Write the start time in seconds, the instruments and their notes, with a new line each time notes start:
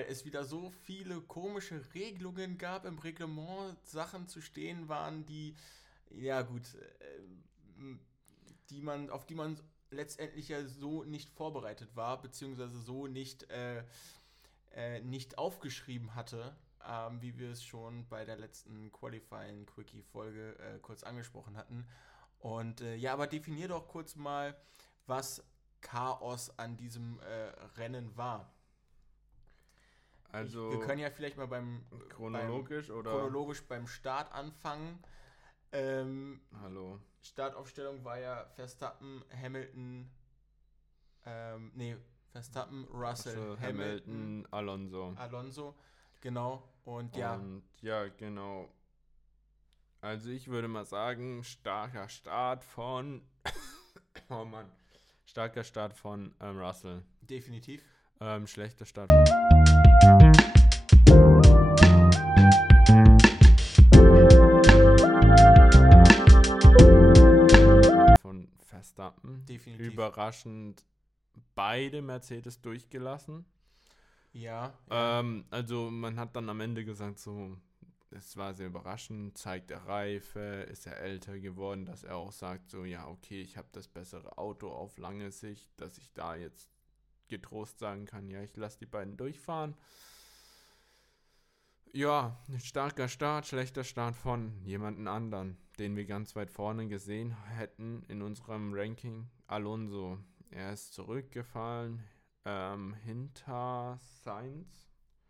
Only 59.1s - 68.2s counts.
Already playing: fretless electric bass D2, grand piano A#3 D#4 F4 G4, soft synth lead D#5
59.26 closed hi-hat
59.30 soft synth lead F5
59.51 fretless electric bass D#2
59.66 closed hi-hat
59.85 kick
60.01 fretless electric bass G2, closed hi-hat
60.20 fretless electric bass D#3, kick
60.34 closed hi-hat
60.39 cross-stick
60.55 kick, closed hi-hat
60.72 closed hi-hat
60.89 kick, closed hi-hat
61.07 fretless electric bass D#2, grand piano D3 D#3 G3 F4, soft synth lead C5, kick, closed hi-hat
61.11 grand piano A#4
61.39 soft synth lead D#5
61.44 soft synth lead D5, kick, closed hi-hat
61.78 fretless electric bass F2, soft synth lead D#5, closed hi-hat
61.83 cross-stick
62.12 soft synth lead G5, closed hi-hat
62.36 fretless electric bass G2, cross-stick
62.52 closed hi-hat
62.70 muted fretless electric bass stroke, kick
62.86 fretless electric bass A2, closed hi-hat
63.06 kick
63.19 closed hi-hat
63.24 cross-stick
63.41 kick, cross-stick, closed hi-hat
63.58 open hi-hat
63.75 kick, closed hi-hat
63.92 fretless electric bass F1, grand piano E3 F3 C4 G4, tonewheel organ G3 C4 G4 A4, soft synth lead C5, kick, closed hi-hat
63.97 grand piano A4
64.30 kick, closed hi-hat
64.64 fretless electric bass G1, closed hi-hat
64.69 cross-stick
64.98 closed hi-hat
65.03 soft synth lead F5
65.22 fretless electric bass A1
65.38 closed hi-hat
65.56 kick
65.72 fretless electric bass C2, closed hi-hat
65.92 fretless electric bass F2, kick
66.05 closed hi-hat
66.10 cross-stick
66.27 kick, closed hi-hat
66.44 closed hi-hat
66.61 kick, closed hi-hat
66.75 grand piano F3, soft synth lead B4, closed hi-hat
66.79 fretless electric bass F1, grand piano E3 C4 G4 A4, soft synth lead C5, kick
67.15 kick, closed hi-hat
67.49 fretless electric bass G1, closed hi-hat
67.54 cross-stick
67.83 closed hi-hat
67.88 soft synth lead F5
68.08 fretless electric bass A1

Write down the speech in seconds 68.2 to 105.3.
von Verstappen. Definitiv. Überraschend beide Mercedes durchgelassen. Ja, ja. Ähm, also man hat dann am Ende gesagt, so, es war sehr überraschend, zeigt er Reife, ist er älter geworden, dass er auch sagt, so, ja, okay, ich habe das bessere Auto auf lange Sicht, dass ich da jetzt getrost sagen kann, ja, ich lasse die beiden durchfahren. Ja, ein starker Start, schlechter Start von jemanden anderen, den wir ganz weit vorne gesehen hätten in unserem Ranking. Alonso, er ist zurückgefallen ähm, hinter Sainz.